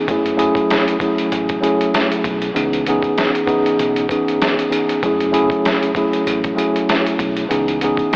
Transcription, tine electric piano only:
0.09 0.35 F#3 medium
0.09 0.36 A3 medium
0.09 0.37 C#4 medium
0.09 0.37 E4 medium
0.09 0.38 G#4 loud
0.37 0.95 F#3 medium
0.37 0.96 A3 medium
0.37 0.96 C#4 medium
0.37 0.96 E4 medium
0.37 0.97 G#4 loud
1.00 1.58 F#3 medium
1.00 1.58 A3 medium
1.00 1.59 C#4 medium
1.00 1.59 E4 medium
1.00 1.59 G#4 loud
1.61 2.48 F#3 loud
1.61 2.48 A3 medium
1.61 2.49 C#4 medium
1.61 2.49 E4 medium
1.61 2.49 G#4 loud
2.54 2.84 E3 loud
2.54 2.84 B3 medium
2.54 2.84 C#4 medium
2.54 2.84 D#4 medium
2.54 2.85 G#4 loud
2.87 3.44 E3 medium
2.87 3.45 B3 medium
2.87 3.45 C#4 medium
2.87 3.45 D#4 medium
2.87 3.46 G#4 loud
3.46 4.05 E3 loud
3.46 4.05 B3 medium
3.46 4.05 C#4 medium
3.46 4.06 D#4 medium
3.46 4.06 G#4 loud
4.10 4.67 E3 medium
4.10 4.68 B3 medium
4.10 4.68 C#4 medium
4.10 4.68 D#4 medium
4.10 4.69 G#4 loud
4.69 4.99 E3 medium
4.69 5.00 B3 medium
4.69 5.00 C#4 medium
4.69 5.00 D#4 medium
4.69 5.01 G#4 medium
5.03 5.30 F#3 medium
5.03 5.31 A3 medium
5.03 5.32 C#4 medium
5.03 5.32 E4 medium
5.03 5.33 G#4 loud
5.32 5.90 F#3 loud
5.32 5.91 A3 medium
5.32 5.91 C#4 loud
5.32 5.91 E4 medium
5.32 5.92 G#4 loud
5.95 6.53 F#3 medium
5.95 6.53 A3 medium
5.95 6.54 C#4 medium
5.95 6.54 E4 loud
5.95 6.54 G#4 loud
6.55 7.43 F#3 loud
6.55 7.43 A3 medium
6.55 7.43 C#4 medium
6.55 7.44 E4 medium
6.55 7.44 G#4 loud
7.48 7.78 E3 loud
7.48 7.78 B3 medium
7.48 7.79 C#4 medium
7.48 7.79 D#4 medium
7.48 7.79 G#4 loud
7.82 8.15 E3 medium
7.82 8.15 B3 medium
7.82 8.15 C#4 medium
7.82 8.15 D#4 medium
7.82 8.15 G#4 loud

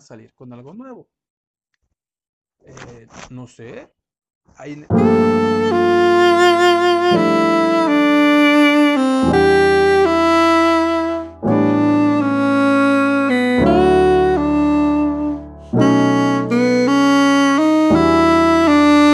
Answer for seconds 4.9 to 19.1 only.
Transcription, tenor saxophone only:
4.98 5.73 A4 medium
5.72 7.18 F4 medium
7.17 7.90 E4 medium
7.88 8.98 D4 medium
8.97 9.30 C4 medium
9.33 10.07 G4 medium
10.05 11.29 E4 medium
11.50 12.23 D4 medium
12.21 13.31 C#4 medium
13.30 13.63 B3 medium
13.66 14.39 F#4 medium
14.37 15.41 D4 medium
15.81 16.45 C#4 medium
16.51 16.89 B3 medium
16.88 17.60 C#4 medium
17.59 17.97 D#4 medium
17.96 18.69 E4 medium
18.68 19.13 D4 medium

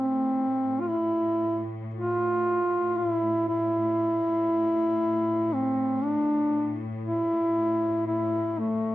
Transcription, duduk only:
0.00 0.82 C4 medium
0.80 0.90 F4 medium
0.89 1.67 E4 medium
1.94 2.99 F4 medium
2.98 3.48 E4 medium
3.49 5.55 E4 medium
5.53 6.04 C4 medium
6.03 6.78 D4 medium
7.06 8.04 E4 medium
8.07 8.61 E4 medium
8.59 8.95 A3 medium

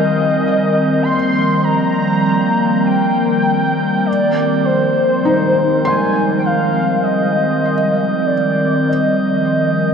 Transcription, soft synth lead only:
0.00 1.04 D#5 loud
1.03 1.65 C6 loud
1.64 2.88 A#5 loud
2.86 4.08 G5 loud
4.06 4.67 D5 loud
4.65 5.88 C5 loud
5.87 6.38 G#5 loud
6.38 6.47 G5 medium
6.46 7.05 F5 loud
7.04 8.27 D#5 medium
8.26 8.89 D5 loud
8.88 9.94 D#5 loud

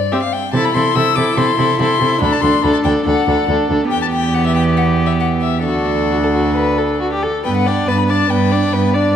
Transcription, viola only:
0.13 0.21 C4 soft
0.55 0.75 E4 soft
0.75 0.95 E4 soft
0.96 1.16 E4 soft
1.17 1.37 E4 soft
1.37 1.58 E4 soft
1.58 1.78 E4 soft
1.79 1.99 E4 soft
2.00 2.20 E4 soft
2.21 2.41 D4 soft
2.43 2.63 D4 soft
2.63 2.84 D4 soft
2.84 3.05 D4 soft
3.06 3.26 D4 soft
3.28 3.48 D4 soft
3.48 3.69 D4 soft
3.70 3.91 D4 soft
3.92 5.62 B3 soft
5.67 7.22 D4 soft
7.46 7.68 B3 soft
7.67 7.90 D4 soft
7.89 8.12 B3 soft
8.10 8.31 D4 soft
8.32 8.55 B3 soft
8.53 8.76 D4 soft
8.75 8.97 B3 soft
8.95 9.15 D4 soft

